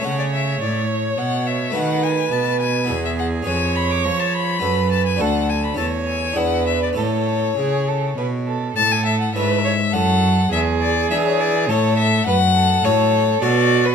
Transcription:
<<
  \new Staff \with { instrumentName = "Violin" } { \time 3/4 \key a \major \tempo 4 = 104 fis''16 d''16 e''8 d''8 cis''8 fis''8 e''8 | fis''8 gis''8 a''8 gis''8. e''16 fis''8 | gis''8 b''16 d'''16 cis'''16 a''16 b''4 a''16 gis''16 | fis''8 gis''16 b''16 a''8 gis''8 fis''8 e''16 d''16 |
cis''2~ cis''8 r8 | a''16 gis''16 e''16 fis''16 e''4 fis''4 | e''8 d''8 e''16 cis''16 d''8 cis''8 e''8 | fis''4 cis''4 d''8. b'16 | }
  \new Staff \with { instrumentName = "Violin" } { \time 3/4 \key a \major cis''2. | b'2 gis'4 | cis''2 b'4 | a'4 cis''4 b'4 |
a'4 gis'8 a'8 b'8 a'8 | a'4 b'8 cis''8 a'4 | gis'2 a'4 | b'8 a'4. fis'4 | }
  \new Staff \with { instrumentName = "Harpsichord" } { \time 3/4 \key a \major <a cis' cis''>2. | <a fis' b'>2 <b e' b'>4 | <cis' gis' b'>2 <cis' fis' a'>4 | <d' fis' a'>4 <cis' e' a'>4 <d' e' gis'>4 |
<cis' e' a'>2. | r4 <cis' e' a'>4 <cis' e' a'>4 | r4 <d' e' gis'>4 <cis' e' a'>4 | r4 <cis' fis' a'>4 <cis' fis' a'>4 | }
  \new Staff \with { instrumentName = "Harpsichord" } { \clef bass \time 3/4 \key a \major cis4 a,4 b,4 | dis4 b,4 e,4 | eis,4 eis4 fis,4 | d,4 e,4 e,4 |
a,4 cis4 b,4 | a,4 gis,4 fis,4 | e,4 e4 a,4 | fis,4 a,4 b,4 | }
  \new Staff \with { instrumentName = "Cello" } { \clef bass \time 3/4 \key a \major cis4 a,4 b,4 | dis4 b,4 e,4 | eis,4 eis4 fis,4 | d,4 e,4 e,4 |
a,4 cis4 b,4 | a,4 gis,4 fis,4 | e,4 e4 a,4 | fis,4 a,4 b,4 | }
>>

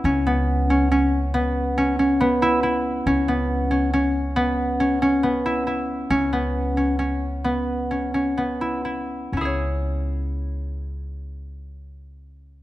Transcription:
<<
  \new Staff \with { instrumentName = "Harp" } { \time 7/4 \key cis \minor \tempo 4 = 137 cis'8 b4 cis'8 cis'4 b4 cis'8 cis'8 b8 e'8 e'4 | cis'8 b4 cis'8 cis'4 b4 cis'8 cis'8 b8 e'8 e'4 | cis'8 b4 cis'8 cis'4 b4 cis'8 cis'8 b8 e'8 e'4 | <cis' e' gis' cis''>1.~ <cis' e' gis' cis''>4 | }
  \new Staff \with { instrumentName = "Upright bass" } { \clef bass \time 7/4 \key cis \minor cis,1.~ cis,4 | cis,1.~ cis,4 | cis,1.~ cis,4 | cis,1.~ cis,4 | }
>>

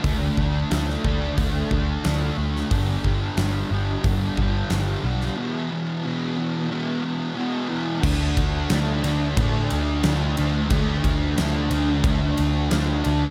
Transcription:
<<
  \new Staff \with { instrumentName = "Distorted electric guitar" } { \clef bass \time 4/4 \key g \lydian \tempo 4 = 90 <d a d'>8 <a d'>8 <d a d'>8 <a d'>8 <d a d'>8 <a d'>8 <d a d'>8 <a d'>8 | <g, d g>8 <d g>8 <g, d g>8 <d g>8 <g, d g>8 <d g>8 <g, d g>8 <d g>8 | <e, b, e>8 <b, e>8 <e, b, e>8 <b, e>8 <e, b, e>8 <b, e>8 <e, b, e>8 <b, e>8 | <d a d'>4 <d a d'>8 <a d'>8 <d a d'>4 <d a d'>8 <a d'>8 |
<d a d'>4 <d a d'>8 <a d'>8 <d a d'>4 <d a d'>8 <a d'>8 | }
  \new Staff \with { instrumentName = "Picked electric bass" } { \clef bass \time 4/4 \key g \lydian d,8 d,8 d,8 d,8 d,8 d,8 d,8 d,8 | g,,8 g,,8 g,,8 g,,8 g,,8 g,,8 g,,8 b,,8 | r1 | d,8 d,8 d,8 d,8 a,8 d,8 d,8 d,8 |
d,8 d,8 d,8 d,8 d,8 d,8 d,8 d,8 | }
  \new DrumStaff \with { instrumentName = "Drums" } \drummode { \time 4/4 <hho bd>8 bd8 <hho sn>16 sn16 bd8 <hho bd>8 bd8 <hho sn>8. sn16 | <hho bd>8 bd8 <hho sn>4 <hho bd>8 bd8 <hho sn>8. sn16 | r4 r4 r4 r4 | <cymc bd>8 <bd cymr>8 <cymr sn>8 <cymr sn>8 <bd cymr>8 cymr8 <cymr sn>8 cymr8 |
<bd cymr>8 <bd cymr>8 <cymr sn>8 cymr8 <bd cymr>8 cymr8 <cymr sn>8 cymr8 | }
>>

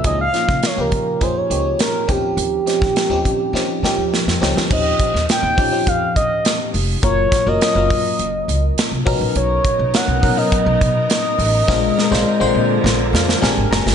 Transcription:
<<
  \new Staff \with { instrumentName = "Analog synth lead" } { \time 4/4 \key ees \mixolydian \tempo 4 = 103 ees''16 f''8. des''16 bes'8. c''16 des''8. bes'8 g'8~ | g'2. r4 | ees''4 g''4 f''8 ees''4 r8 | des''8. ees''2~ ees''8. r8 |
cis''4 fis''8. dis''2~ dis''16~ | dis''2. r4 | }
  \new Staff \with { instrumentName = "FM electric piano" } { \time 4/4 \key ees \mixolydian << { r1 | r1 | r1 | r1 |
r1 | r2 r8 f''8 aes''8 bes''8 | } \\ { <f bes des' ees' aes'>16 r16 <f bes des' ees' f'>8 r16 <f bes des' ees' g'>8 r16 <f bes des' ees' aes'>16 r16 <f bes des' ees' g'>8. r16 <f c' des' ees' g'>8~ | <f c' des' ees' g'>16 r16 <f c' des' ees' g'>8 r16 <f c' des' ees' g'>8 r16 <f c' des' ees' g'>16 r16 <f c' des' ees' g'>8. r16 <f c' des' ees' g'>16 r16 | <f c' des' ees' g'>4 r8 <f c' des' ees' g'>16 <f c' des' ees' g'>4~ <f c' des' ees' g'>16 r4 | <ges bes des' f' bes'>8 r16 <ges bes des' f' bes'>16 r16 <ges bes des' f' bes'>4~ <ges bes des' f' bes'>16 r4 <fis b cis' dis' ais'>8~ |
<fis b cis' dis' ais'>4 r8 <fis b cis' dis' ais'>16 <fis b cis' dis' ais'>4~ <fis b cis' dis' ais'>16 r4 | <aes c' d' f' bes'>8 r16 <aes c' d' f' c''>16 r16 <d aes c' f' c''>4~ <d aes c' f' c''>16 r8 <aes c' d' g' bes'>8. r16 | } >> }
  \new Staff \with { instrumentName = "String section" } { \time 4/4 \key ees \mixolydian r1 | r1 | r1 | r1 |
<b dis' ais'>1 | <d aes>1 | }
  \new Staff \with { instrumentName = "Upright bass" } { \clef bass \time 4/4 \key ees \mixolydian des,8 r16 des16 r16 des,16 des8 f,8 des,8 r8 ees,8 | ees,8 r16 ees16 r16 ees,16 ees8 ees16 r16 ees16 ees,16 r16 f,16 des,16 d,16 | ees,8 r16 ees,16 r16 ees,16 ees8 f,8 ees,8 r8 f,,8 | ges,,8 r16 ges,,16 r16 ges,,16 ges,8 ges,,8 des,8 r16 c,16 b,,16 ais,,16 |
b,,8 r16 b,,16 r16 b,,16 b,8 r16 b,,16 b,8 r8 a,,8 | bes,,8 r16 bes,,16 r16 bes,,16 bes,8 bes,,8 f,8 bes,,16 aes,,16 ges,,16 g,,16 | }
  \new DrumStaff \with { instrumentName = "Drums" } \drummode { \time 4/4 <hh bd>8 <hh sn>16 <bd sn>16 <hh sn>8 <hh bd>8 <hh bd>8 hh8 <hh sn>8 <hh bd>8 | hh8 <hh sn>16 <bd sn>16 <hh sn>8 <hh bd>8 sn8 sn8 sn16 sn16 sn16 sn16 | <cymc bd>8 <hh bd>16 sn16 <hh sn>8 <hho bd>8 <hh bd>8 <hh bd>8 <hh sn>8 hho8 | <hh bd>8 <hh bd sn>8 <hh sn>8 <hho bd>8 hh8 hh8 <hh sn>8 <hho bd>8 |
hh8 <hh bd>8 <hh sn>8 <hho bd>8 <hh bd>8 <hh bd>8 <hh sn>8 hho8 | <bd sn>8 sn16 sn16 r4 sn8 sn16 sn16 sn8 sn16 sn16 | }
>>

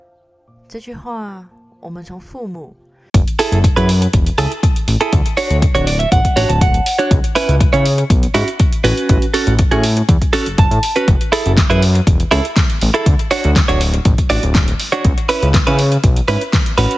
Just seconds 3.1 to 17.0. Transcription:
<<
  \new Staff \with { instrumentName = "Clean electric guitar" } { \time 4/4 \key fis \minor \tempo 4 = 121 << { r1 | r4. d''16 e''16 fis''8. a''16 fis''4 | r1 | r2. a''4 |
r1 | r1 | r1 | } \\ { r8 <e' gis' a'>8 r16 <e' gis' b'>16 r4 <e' gis' a'>16 r4 <e' gis' a'>16 | r8 <d' fis' cis''>8 r16 <d' fis' cis''>16 r4 <d' fis' cis''>16 r4 <d' fis' cis''>16 | r8 <cis' e' b'>8 r16 <cis' e' cis''>16 r4 <cis' e' fis'>16 r8. <cis' fis' b'>8~ | <cis' fis' b'>16 r16 <cis' fis' a'>8 r16 <cis' fis' gis'>16 r4 <cis' fis' a'>16 r4 <cis' fis' b'>16 |
r8 <e' gis' a'>8 r16 <e' gis' b'>16 r4 <e' gis' a'>16 r4 <e' gis' a'>16 | r8 <d' fis' cis''>8 r16 <d' fis' cis''>16 r4 <d' fis' d''>16 r4 <d' fis' cis''>16 | r8 <cis' e' b'>8 r16 <cis' e' b'>16 r4 <cis' e' b'>16 r8. <cis' fis' b'>8 | } >> }
  \new Staff \with { instrumentName = "Analog synth bass" } { \clef bass \time 4/4 \key fis \minor fis,,16 r8 fis,,16 r16 fis,8 r16 e,,16 r16 cis,16 r8. a,,16 r16 | d,16 r8 d,16 r16 d,,8 r16 a,,16 r16 a,,16 d,,8 r8. | cis,16 r8 cis,16 r16 cis8 r16 b,,16 r16 gis,16 r8. a,,16 r16 | a,,16 r8 a,,16 r16 a,8 r16 e,16 r8 fis,,16 fis,,16 a,16 r8 |
fis,,16 r8 fis,,16 r16 fis,8 r16 e,,16 r16 cis,16 r8. a,,16 r16 | d,16 r8 d,16 r16 d,,8 r16 a,,16 r16 a,,16 d,,8 r8. | cis,16 r8 cis,16 r16 cis8 r16 b,,16 r16 gis,16 r8. a,,16 r16 | }
  \new DrumStaff \with { instrumentName = "Drums" } \drummode { \time 4/4 <hh bd>16 hh16 hho16 hh16 <hh bd>16 hh16 hho16 hh16 <hh bd>16 hh16 hho16 hh16 <hh bd>16 hh16 hho16 hh16 | <hh bd>16 hh16 hho16 hh16 <hh bd>16 hh16 hho16 hh16 <hh bd>16 <hh bd>16 hho16 hh16 <hh bd>16 hh16 hho16 hh16 | <hh bd>16 hh16 hho16 hh16 <hh bd>16 hh16 hho16 hh16 <hh bd>16 hh16 hho16 hh16 <hh bd>16 hh16 hho16 hh16 | <hh bd>16 hh16 hho16 hh16 <hh bd>16 hh16 hho16 hh16 <hh bd>16 <hh bd>16 hho16 hh16 <hh bd>16 hh16 hho16 hh16 |
<hh bd>16 hh16 hho16 hh16 <hh bd sn>16 hh16 hho16 hh16 <hh bd>16 hh16 hho16 hh16 <hh bd sn>16 hh16 hho16 hh16 | <hh bd>16 hh16 hho16 hh16 <hh bd sn>16 hh16 hho16 hh16 <hh bd>16 <hh bd>16 hho16 hh16 <hh bd sn>16 hh16 hho16 hh16 | <hh bd>16 hh16 hho16 hh16 <hh bd sn>16 hh16 hho16 hh16 <hh bd>16 hh16 hho16 hh16 <hh bd sn>16 hh16 hho16 hh16 | }
>>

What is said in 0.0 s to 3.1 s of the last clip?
这句话，我们从父母、